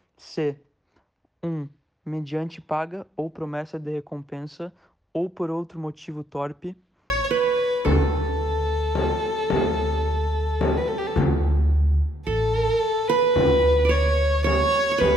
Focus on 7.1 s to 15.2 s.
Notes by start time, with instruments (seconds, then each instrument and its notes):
Already playing: violin C#5, qanun C#5
7.24 violin C#5
7.31 qanun B4, violin B4
7.85 upright bass D2, qanun A4, violin A4, frame drum
8.95 frame drum
9.50 upright bass D2, frame drum
10.61 frame drum
10.78 violin B4
10.88 violin A4
10.98 violin G4
11.07 violin A4
11.16 upright bass D2, frame drum
12.27 upright bass A1, qanun A4, violin A4
13.08 violin B4, qanun B4
13.36 upright bass D2, frame drum
13.85 qanun D5
13.89 qanun C#5, violin C#5
14.44 qanun C#5, violin C#5, frame drum
14.91 qanun C#5
14.98 upright bass D2, qanun B4, violin B4, frame drum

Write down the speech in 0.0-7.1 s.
se 1. Um, mediante paga ou promessa de recompensa ou por outro motivo torpe.